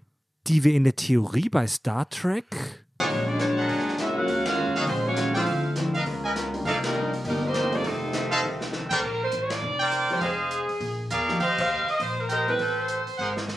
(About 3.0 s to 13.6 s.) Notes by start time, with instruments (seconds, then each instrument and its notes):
3.00 trombone section F#3 G#3 C#4, saxophone section G#3 D4 F#4 C#5, grand piano E4
3.09 upright bass A#1, hollow-body jazz guitar A#2 G#3 D4 F#4, kick, open hi-hat
3.28 trombone section F#3 G#3 D4, saxophone section G#3 C#4 F#4 D5
3.39 hollow-body jazz guitar A#2 G#3 D4 F#4, trombone section F#3 G#3 D4, saxophone section G#3 D4 F#4 C#5, snare, closed hi-hat
3.57 trumpet section D4 G#4 A#4 F#5
3.68 upright bass F#1, hollow-body jazz guitar A#2 G#3 D4 F#4, kick, open hi-hat
3.79 snare
3.88 snare
3.98 hollow-body jazz guitar A#2 G#3 D4 F#4, saxophone section C#4 F#4 A#4 E5, trombone section E4, snare, closed hi-hat
4.16 grand piano F#3 G#3 A#3 C#4 F4, trombone section A#3 C#4 F#4, saxophone section C#4 F4 A#4 F#5, muted upright bass stroke
4.27 upright bass D#2, hollow-body jazz guitar D#3 G#3 C#4 F#4, kick, open hi-hat
4.46 trombone section A#3 C#4 F4, saxophone section C#4 F#4 A#4 F5, snare, ride
4.57 hollow-body jazz guitar D#3 G#3 C#4 F#4
4.67 upright bass F2
4.75 upright bass D2, trombone section F#3 A#3 D#4, saxophone section C#4 F#4 A#4 D#5, trumpet section F#4 G#4 C#5 F5, open hi-hat
4.86 upright bass A#1, hollow-body jazz guitar D#3 G#3 C#4 F#4, saxophone section G#3 C#4 F4 C5, trombone section C4, kick, open hi-hat
5.05 trombone section F#3 A#3 C#4, saxophone section A#3 F4 F#4 C#5
5.16 hollow-body jazz guitar D#3 G#3 C#4 F#4, snare, closed hi-hat
5.34 grand piano F3 A3 C4 D4 E4, trombone section A3 C4 F4, saxophone section C4 A4 E5 F5, trumpet section F4 C5 D5 G5, open hi-hat
5.46 upright bass D2, hollow-body jazz guitar D3 F3 C4 E4, kick, open hi-hat
5.76 hollow-body jazz guitar D3 F3 C4 E4, grand piano F3 A3 C4 D4 E4, snare, closed hi-hat
5.94 trumpet section A#4 B4 D#5 F5, open hi-hat
6.05 upright bass C#2, hollow-body jazz guitar C#3 B3 F4 A#4, kick, open hi-hat
6.25 trumpet section A#4 B4 D#5 G#5
6.35 hollow-body jazz guitar C#3 B3 F4 A#4, snare, closed hi-hat
6.53 grand piano G3 A#3 D4 D#4 F4, open hi-hat
6.65 upright bass C2, hollow-body jazz guitar C3 F3 A#3 D#4, saxophone section F3 A#3 D4 A4, trombone section A3, trumpet section A#4 D5 D#5 F5, kick, open hi-hat
6.84 trombone section D#3 G3 A#3, saxophone section G3 D4 D#4 A#4, snare, ride
6.94 hollow-body jazz guitar C3 F3 A#3 D#4, grand piano G3 A#3 D4 D#4 F4
7.13 open hi-hat
7.25 upright bass G1, hollow-body jazz guitar C3 F3 A#3 D#4, trombone section D#3 G3 A#3, saxophone section D4 D#4, kick, open hi-hat
7.29 saxophone section G3 A#4
7.43 trombone section D#3 G3 C4, saxophone section A#3 D#4 G4 C5
7.54 hollow-body jazz guitar C3 F3 A#3 D#4, snare, closed hi-hat
7.72 grand piano G3 A3 C4 D#4 F4, trombone section G3 A#3 D4, saxophone section A#3 D#4 G4 D5, open hi-hat
7.84 upright bass F1, hollow-body jazz guitar F2 D#3 A3 C4, trombone section C3 D#3 A3, saxophone section F3 C4 D#4 A4, kick, open hi-hat
8.13 hollow-body jazz guitar F2 D#3 A3 C4, snare, closed hi-hat
8.31 trumpet section A4 C5 D#5 F5, open hi-hat
8.42 upright bass C2, hollow-body jazz guitar F2 D#3 A3 C4
8.61 snare
8.72 hollow-body jazz guitar F2 D#3 A3 C4, snare
8.90 saxophone section A4, trumpet section A#4 C5 D5 G5, kick, crash
9.02 upright bass A#1, saxophone section A#4, kick
9.23 saxophone section C5
9.32 upright bass A1, closed hi-hat
9.43 saxophone section C#5
9.50 saxophone section D5, snare, ride
9.62 upright bass F1
9.79 trumpet section A#4 C5 D5 G5
9.92 cross-stick, closed hi-hat
10.10 grand piano F3 G#3 C4 D#4 G4, saxophone section C5, muted upright bass stroke, open hi-hat
10.21 upright bass F1, trumpet section G#4 C5 D#5 F5, saxophone section G#4, kick, open hi-hat
10.51 closed hi-hat
10.69 muted upright bass stroke, open hi-hat
10.80 upright bass A#1, kick, open hi-hat
11.10 upright bass E2, trumpet section G#4 A#4 D5 F5, cross-stick, closed hi-hat
11.28 grand piano F3 A#3 C4 D#4 G4, snare
11.40 upright bass D#2, trumpet section G4 C5 D#5 F5, saxophone section C5, kick, open hi-hat
11.58 saxophone section F5, kick, crash
11.88 saxophone section D#5, muted upright bass stroke, open hi-hat
12.00 upright bass A#1, saxophone section C5, kick, open hi-hat
12.20 saxophone section A#4
12.29 trumpet section G4 C5 D#5 G5, saxophone section A#4, cross-stick, closed hi-hat
12.47 grand piano G3 B3 C4 E4 A4, saxophone section B4, open hi-hat
12.59 upright bass A1, trumpet section A4 B4 C5 G5, kick, open hi-hat
12.79 saxophone section C5
12.88 closed hi-hat
13.07 muted upright bass stroke, open hi-hat
13.18 upright bass G#1, trumpet section G#4 A#4 C5 F#5
13.37 snare
13.48 snare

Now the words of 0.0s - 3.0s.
die wir in der Theorie bei Star Trek